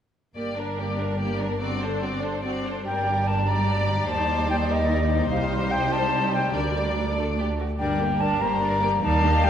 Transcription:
0.36 double bass section G1, cello section G2, viola section A#3, violin section G4 D5
0.57 viola section D4, violin section A#4
0.78 viola section A#3, violin section G4 D5
0.99 viola section D4, violin section A#4
1.19 viola section A#3, violin section G4 D5
1.40 viola section D4, violin section A#4
1.61 viola section C4, violin section F#4 D5
1.81 viola section D4, violin section A4 C5
2.02 viola section C4, violin section F#4 D5
2.23 viola section D4, violin section A4 C5
2.43 viola section C4, violin section F#4 D5
2.64 viola section D4, violin section A4 C5
2.85 double bass section G1, cello section G2, viola section G3 D4, violin section G4 A#4 D5, flute G5
3.27 flute A5
3.48 violin section D5, flute A#5
4.09 cello section D#2, double bass section D#2, viola section D#4, violin section C5, flute A5
4.50 flute G5
4.70 violin section A#4, flute D#5
4.89 violin section A#4
5.10 violin section C5
5.31 cello section C2, double bass section C2, viola section G3, violin section G4 C5, flute F5
5.71 flute G5
5.92 flute A5
6.34 flute G5
6.54 double bass section D2, cello section D2, viola section D4, violin section A#4 D5, flute D5
7.17 viola section A3, violin section A4
7.39 violin section G4
7.60 violin section F#4
7.79 double bass section G1, cello section G2, viola section G3 D4, violin section A#4 D5, flute G5
7.99 viola section A#3, violin section G4 A#4
8.20 viola section G3 D4, violin section A#4 D5, flute A5
8.41 double bass section G1, cello section G2, viola section A#3, violin section G4 A#4 C5, flute A#5
8.61 viola section G3 D4, violin section A#4 D5
8.82 viola section A#3, violin section G4 A#4 D5
9.02 double bass section D#2, cello section D#2, viola section G3 D#4, violin section A#4 D5 F5, flute A5
9.23 viola section A#3 D4, violin section G4 D#5
9.43 viola section G3 D#4, violin section A#4 D5, flute G5

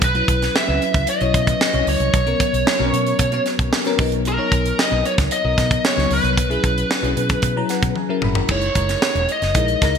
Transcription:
0.02 fingered electric bass B1, lead electric guitar B4, kick, closed hi-hat
0.14 fm electric piano F#3 C#4 E4 B4, closed hi-hat
0.28 fingered electric bass B1, kick, closed hi-hat
0.42 snare, closed hi-hat
0.56 lead electric guitar E5, snare
0.67 fingered electric bass C#2, fm electric piano F#3 C#4 E4 B4
0.82 closed hi-hat
0.94 fingered electric bass C#2, kick, closed hi-hat
1.07 lead electric guitar D#5, closed hi-hat
1.21 fingered electric bass B1, fm electric piano F#3 C#4 E4 C#5, closed hi-hat
1.34 fingered electric bass B2, kick, closed hi-hat
1.47 kick, closed hi-hat
1.61 snare
1.73 fingered electric bass B1, fm electric piano F#3 C#4 E4 C#5, closed hi-hat
1.87 fingered electric bass C#2, lead electric guitar C#5, open hi-hat
2.00 fingered electric bass C2, closed hi-hat
2.14 fingered electric bass B1, kick, closed hi-hat
2.26 fm electric piano F#3 B3 C#4 A#4, closed hi-hat
2.40 kick, closed hi-hat
2.53 fingered electric bass B1, closed hi-hat
2.67 snare
2.79 fingered electric bass B1, fm electric piano F#3 B3 C#4 A#4
2.93 fingered electric bass B2, closed hi-hat
3.06 closed hi-hat
3.19 fingered electric bass B2, kick, closed hi-hat
3.32 fm electric piano F#3 B3 C#4 C#5, closed hi-hat
3.46 snare, closed hi-hat
3.59 fingered electric bass B1, kick, closed hi-hat
3.73 snare
3.85 fm electric piano F#3 B3 C#4 A#4, snare, closed hi-hat
3.98 fingered electric bass B1, fm electric piano F#3 B3 D#4 A#4, kick, open hi-hat
4.12 closed hi-hat
4.25 lead electric guitar A#4, closed hi-hat
4.37 fm electric piano F#3 B3 D#4 C#5
4.52 fingered electric bass B1, kick, closed hi-hat
4.66 closed hi-hat
4.79 lead electric guitar D#5, snare
4.90 fingered electric bass B1, fm electric piano F#3 B3 D#4 A#4
5.05 lead electric guitar C#5, closed hi-hat
5.18 fingered electric bass C#2, kick, snare, closed hi-hat
5.31 lead electric guitar D#5, closed hi-hat
5.44 fingered electric bass B1, fm electric piano F#3 B3 D#4 A#4
5.58 fingered electric bass B2, kick, snare, closed hi-hat
5.71 kick, closed hi-hat
5.85 lead electric guitar C#5, snare
5.96 fingered electric bass C#2, fm electric piano F#3 B3 D#4 C#5, snare
6.10 fingered electric bass C#2, lead electric guitar B4, open hi-hat
6.24 fingered electric bass C2, closed hi-hat
6.37 fingered electric bass B1, kick, closed hi-hat
6.49 fm electric piano F#3 C#4 E4 G#4, closed hi-hat
6.64 fingered electric bass B1, kick, closed hi-hat
6.78 closed hi-hat
6.91 snare
7.02 fingered electric bass B1, fm electric piano F#3 C#4 E4 G#4, closed hi-hat
7.17 fingered electric bass B2, closed hi-hat
7.29 kick, closed hi-hat
7.42 fingered electric bass B2, kick, closed hi-hat
7.56 fm electric piano F#3 C#4 E4 A#5
7.69 fm electric piano F#5, snare, closed hi-hat
7.83 fingered electric bass B2, kick, closed hi-hat
7.96 fm electric piano G#5, high tom
8.09 fm electric piano F#3 C#4 E4 A#4
8.22 fingered electric bass G1, fm electric piano B5, mid tom
8.35 floor tom
8.48 fingered electric bass F#1, fm electric piano G#3 D#4 E4 A#4, lead electric guitar C#5, kick, crash
8.61 closed hi-hat
8.75 fingered electric bass F#1, fm electric piano G#3 D#4 E4 A#4, kick, closed hi-hat
8.89 snare, closed hi-hat
9.02 snare
9.15 fingered electric bass E1, closed hi-hat
9.29 lead electric guitar D#5, closed hi-hat
9.42 fingered electric bass F#1, snare, closed hi-hat
9.55 fingered electric bass A#1, fm electric piano G#3 D#4 E4 A#4, kick, closed hi-hat
9.68 closed hi-hat
9.81 fingered electric bass C#2, fm electric piano G#3 D#4 E4 A#4, kick, snare, closed hi-hat
9.95 closed hi-hat

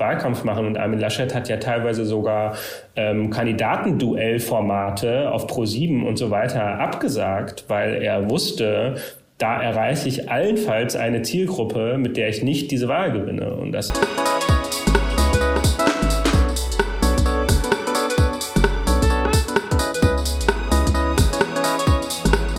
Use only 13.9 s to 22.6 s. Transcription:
Already playing: string section E3 C#5 B5 D#6, analog synth pad B3 C#4 E4 G#4
13.94 tine electric piano C#4 E4 B4 C#5, closed hi-hat, tambourine
14.02 cross-stick, tambourine
14.18 tine electric piano C#4 E4 B4 C#5, closed hi-hat
14.25 tine electric piano C#4 E4 B4 D#5, open hi-hat, tambourine
14.41 alto saxophone C#5, closed hi-hat, tambourine
14.48 tine electric piano C#4 E4 B4 D#5, alto saxophone C#5, kick, tambourine
14.64 closed hi-hat, tambourine
14.72 open hi-hat, tambourine
14.87 fm bass G#1, cross-stick, closed hi-hat, tambourine
14.95 cross-stick, tambourine
15.10 tambourine
15.18 fm bass C#2, tine electric piano C#4 E4 B4 D#5, open hi-hat, tambourine
15.33 fm bass C#2, alto saxophone B4, kick, closed hi-hat, tambourine
15.41 tine electric piano C#4 E4 B4 D#5, tambourine, swell
15.56 cross-stick, tambourine
15.64 kick, open hi-hat, tambourine
15.79 tine electric piano C#4 E4 B4 E5, alto saxophone E5, closed hi-hat, tambourine
15.87 cross-stick, snare, tambourine
16.02 fm bass G#1, closed hi-hat, tambourine
16.10 open hi-hat, tambourine
16.25 snare, closed hi-hat, tambourine
16.33 fm bass B1, tine electric piano B3 D4 A4 C#5, analog synth pad C#4 D4 F#4 A4, string section A4, kick, tambourine
16.48 tambourine
16.56 open hi-hat, tambourine
16.71 fm bass F#1, closed hi-hat, tambourine
16.79 string section D6, cross-stick, tambourine
17.02 fm bass B1, tine electric piano B3 D4 A4 C#5, open hi-hat, tambourine
17.18 fm bass B1, kick, closed hi-hat, tambourine
17.26 tine electric piano B3 D4 A4 C#5, tambourine
17.49 fm bass F#1, kick, cross-stick, open hi-hat, tambourine
17.64 tine electric piano B3 D4 A4 B4, closed hi-hat, tambourine
17.72 cross-stick, tambourine
17.87 tine electric piano B3 D4 A4 B4, closed hi-hat
17.95 tine electric piano B3 D4 A4 C#5, open hi-hat, tambourine
18.10 alto saxophone B4, closed hi-hat, tambourine
18.17 tine electric piano B3 D4 A4 C#5, alto saxophone B4, kick, tambourine
18.33 tambourine
18.41 open hi-hat, tambourine
18.56 fm bass F#1, cross-stick, closed hi-hat, tambourine
18.64 cross-stick, tambourine
18.87 fm bass B1, tine electric piano B3 D4 A4 C#5, open hi-hat, tambourine
19.02 fm bass B1, alto saxophone A4, kick, closed hi-hat, tambourine
19.10 tine electric piano B3 D4 A4 C#5, tambourine
19.25 alto saxophone A4, cross-stick
19.33 kick, open hi-hat, tambourine
19.48 tine electric piano B3 D4 A4 B4, closed hi-hat, tambourine
19.56 cross-stick, tambourine
19.71 tine electric piano B3 D4 A4 B4, kick, closed hi-hat
19.79 string section E3, analog synth pad B3 C#4 E4 G#4, tine electric piano C#4 E4 B4 D#5, open hi-hat, tambourine
19.94 alto saxophone B4, string section D#6, closed hi-hat, tambourine
20.02 fm bass C#2, tine electric piano C#4 E4 B4 D#5, alto saxophone B4, kick, tambourine
20.17 string section C#5, tambourine
20.25 open hi-hat, tambourine
20.40 fm bass G#1, closed hi-hat, tambourine
20.48 cross-stick, tambourine
20.71 fm bass C#2, tine electric piano C#4 E4 B4 D#5, open hi-hat, tambourine
20.87 fm bass C#2, kick, closed hi-hat, tambourine
20.94 tine electric piano C#4 E4 B4 D#5, tambourine
21.18 fm bass G#1, kick, cross-stick, open hi-hat, tambourine
21.33 tine electric piano C#4 E4 B4 C#5, closed hi-hat, tambourine
21.41 cross-stick, tambourine
21.56 tine electric piano C#4 E4 B4 C#5, closed hi-hat
21.64 tine electric piano C#4 E4 B4 D#5, open hi-hat, tambourine
21.79 alto saxophone C#5, closed hi-hat, tambourine
21.87 tine electric piano C#4 E4 B4 D#5, alto saxophone C#5, kick, tambourine
22.02 closed hi-hat, tambourine
22.10 open hi-hat, tambourine
22.25 fm bass G#1, cross-stick, closed hi-hat, tambourine
22.33 cross-stick, tambourine
22.48 tambourine

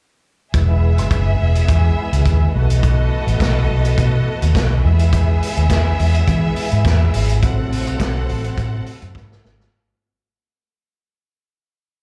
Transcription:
0.54 fingered electric bass E1, tonewheel organ E3 G#3 B3 E4, string section B3 G#4 E5, kick, closed hi-hat
0.98 fingered electric bass F#1, closed hi-hat
1.11 fingered electric bass F#1, kick, closed hi-hat
1.41 fingered electric bass E1
1.55 closed hi-hat
1.68 fingered electric bass E2, kick, closed hi-hat
2.13 fingered electric bass C#2, closed hi-hat
2.26 fingered electric bass D#2, kick, closed hi-hat
2.54 fingered electric bass B1, tonewheel organ A3 B3 F#4, string section B3 A4 D#5
2.70 closed hi-hat
2.83 kick, closed hi-hat
3.27 fingered electric bass A1, closed hi-hat
3.40 fingered electric bass B1, kick, snare, closed hi-hat
3.70 fingered electric bass B1
3.85 closed hi-hat
3.98 fingered electric bass B2, kick, closed hi-hat
4.42 fingered electric bass D#2, closed hi-hat
4.55 fingered electric bass B1, kick, snare, closed hi-hat
4.84 fingered electric bass E2, tonewheel organ G#3 E4, string section B3 G#4 E5
4.99 closed hi-hat
5.13 kick, closed hi-hat
5.43 open hi-hat
5.57 fingered electric bass D#2, closed hi-hat
5.70 fingered electric bass E2, kick, snare, closed hi-hat
5.99 fingered electric bass E2, open hi-hat
6.14 closed hi-hat
6.27 fingered electric bass E3, kick, closed hi-hat
6.56 open hi-hat
6.72 fingered electric bass G#2, closed hi-hat
6.85 fingered electric bass E2, kick, snare, closed hi-hat
7.14 fingered electric bass G#1, open hi-hat
7.29 closed hi-hat
7.42 fingered electric bass A1, tonewheel organ C3 F#3 A3, string section C4 A4 F#5, kick, closed hi-hat
7.72 open hi-hat
7.87 fingered electric bass B1, closed hi-hat
8.00 fingered electric bass B1, kick, snare, closed hi-hat
8.29 fingered electric bass A1, open hi-hat
8.44 closed hi-hat
8.57 fingered electric bass A2, kick, closed hi-hat
8.86 open hi-hat
9.02 fingered electric bass F#2, closed hi-hat
9.15 fingered electric bass G#2, kick, snare
9.32 snare
9.45 fingered electric bass G#1, snare
9.60 snare

